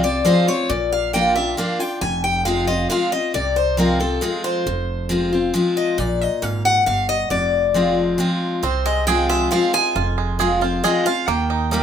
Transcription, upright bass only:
Already playing: C2
0.70 A#1
2.02 F1
3.34 C2
4.66 F1
5.98 A#1
6.42 G#1
6.87 G1
7.31 F1
8.63 C2
9.95 F1
11.28 D#2

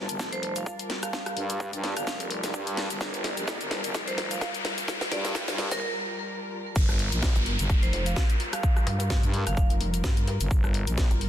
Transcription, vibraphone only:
0.32 C5
0.43 C5
0.56 F5
1.03 F5
1.97 F5
2.07 F5
4.07 C5
4.31 F5
5.12 D5
5.72 A#4
7.83 C5
7.93 C5
8.06 F5
8.53 F5
9.47 F5
9.57 F5

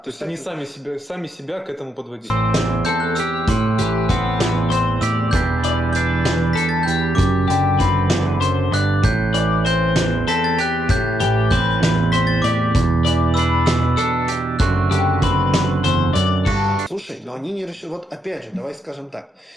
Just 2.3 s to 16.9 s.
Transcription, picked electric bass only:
Already playing: A1
3.48 A2
3.79 A1
4.09 A1
5.02 A2
5.33 E1
7.18 F#1
7.49 F#1
7.80 F#1
8.72 G1
9.04 A1
10.90 A2
11.20 A1
11.52 A1
12.44 A2
12.75 E1
14.60 F#1
14.91 F#1
15.23 F#1
16.16 F#2
16.46 G2

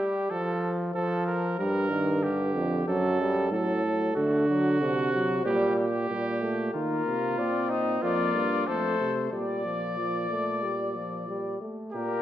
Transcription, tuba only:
1.59 G2
2.55 F2
2.88 F#2
3.52 A2
4.16 D3
4.81 C3
5.45 A#2
6.10 A#2
6.74 D#3
7.06 C3
7.38 A#2
8.02 F2
8.35 G2
8.68 F2
8.99 C3
9.33 A#2
11.94 A#2

